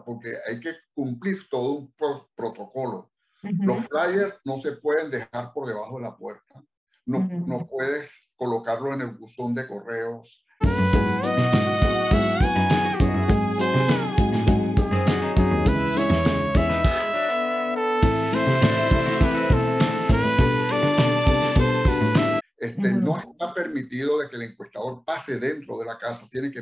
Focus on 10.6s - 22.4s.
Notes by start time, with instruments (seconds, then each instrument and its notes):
10.63 cello F#2, upright piano F#3 A3 C#4 A4, trumpet B4, kick, open hi-hat
10.79 cello F#2
10.93 cello G#2, upright piano F#3 B3 E4 G#4, string section F#4 F#5, kick, closed hi-hat
11.22 upright piano F#3 B3 E4 B4, trumpet D#5, closed hi-hat
11.38 cello B2, snare, closed hi-hat
11.52 cello G#2, upright piano F#3 B3 E4 F#4, snare, closed hi-hat
11.82 cello A2, upright piano F#3 B3 E4 G#4, kick, closed hi-hat
12.11 cello G#2, upright piano F#3 B3 E4 G#4, trumpet E5, kick, closed hi-hat
12.41 upright piano F#3 B3 E4 B4, trumpet G#5, kick, closed hi-hat
12.56 cello F#2, clean electric guitar D#4 B4
12.70 upright piano F#3 B3 E4 G#4, clean electric guitar B3 G#4, snare, closed hi-hat
12.85 clean electric guitar F#4
12.95 trumpet G4
13.00 cello F#2, upright piano F#3 B3 E4 G#4, string section C#4 C#5, trumpet G#4, kick, closed hi-hat
13.08 string section D#4 D#5
13.15 cello F#2, string section E4 E5
13.23 string section F#4 F#5
13.28 cello G#2, upright piano F#3 C4 D#4 G#4, string section G#4 G#5, kick, closed hi-hat
13.58 upright piano F#3 C4 D#4 F#4, trumpet C5, closed hi-hat
13.74 cello C3, snare
13.88 upright piano F#3 C4 D#4 G#4, snare, closed hi-hat
14.18 cello G#2, upright piano F#3 C4 D#4 F#4, kick, closed hi-hat
14.33 cello A2, snare, closed hi-hat
14.47 cello G#2, upright piano F#3 C4 D#4 F#4, kick, closed hi-hat
14.77 upright piano F#3 C4 D#4 G#4, trumpet G#4, kick, closed hi-hat
14.91 cello F#2, clean electric guitar C4 G#4
15.06 upright piano F#3 C4 D#4 G#4, clean electric guitar F#4, snare, closed hi-hat
15.22 clean electric guitar F#3 D#4
15.36 cello F#2, upright piano F#3 C4 D#4 F#4, trumpet G#4, kick, closed hi-hat
15.51 cello D#2
15.65 cello C#2, upright piano E3 G#3 C#4 G#4, string section E4 E5, trumpet B4, kick, closed hi-hat
15.95 upright piano E3 G#3 C#4 G#4, trumpet C#5, closed hi-hat
16.10 cello E2, snare
16.24 cello C#2, upright piano E3 G#3 C#4 G#4, snare, closed hi-hat
16.54 cello E2, upright piano E3 G#3 C#4 G#4, clean electric guitar E4 C#5, trumpet E5, kick, closed hi-hat
16.70 clean electric guitar D#4 B4, snare
16.84 clean electric guitar B3 G#4, kick, crash
16.99 clean electric guitar G#3 E4
17.13 clean electric guitar F#3 D4
17.28 clean electric guitar D3 B3
17.76 trumpet A4
18.02 cello A2, upright piano E3 A3 C4 A4, string section E4 E5, kick, ride
18.32 upright piano E3 A3 C4 A4, trumpet C5, ride
18.47 cello C3, snare
18.61 cello A2, upright piano E3 A3 C4 A4, clean electric guitar F#3 D4, snare, ride
18.76 clean electric guitar G3 E4
18.91 cello C3, upright piano E3 A3 C4 A4, kick, ride
19.06 clean electric guitar A3 F#4, snare
19.21 upright piano E3 A3 C4 A4, clean electric guitar B3 G4, trumpet B4, kick, ride
19.34 clean electric guitar C4 A4
19.50 cello B2, upright piano E3 A3 C4 C5, trumpet A4, kick, ride
19.79 upright piano E3 A3 C4 A4, snare, ride
20.09 cello A2, upright piano E3 A3 C4 A4, trumpet B4, kick, open hi-hat, ride
20.24 cello A2
20.38 cello B2, upright piano G3 B3 D4 A4, string section A4 A5, kick, hi-hat pedal, ride
20.68 upright piano G3 B3 D4 A4, trumpet D5, ride
20.83 cello D3, ride
20.97 cello B2, upright piano G3 B3 D4 A4, snare, ride
21.26 cello C3, upright piano G3 B3 D4 A4, kick, ride
21.42 snare, ride
21.55 cello B2, upright piano G3 B3 D4 A4, kick, ride
21.60 trumpet C5
21.85 upright piano G3 B3 D4 F#4, trumpet B4, kick, ride
22.01 cello A2
22.14 upright piano G3 B3 D4 E4, trumpet E5, snare, ride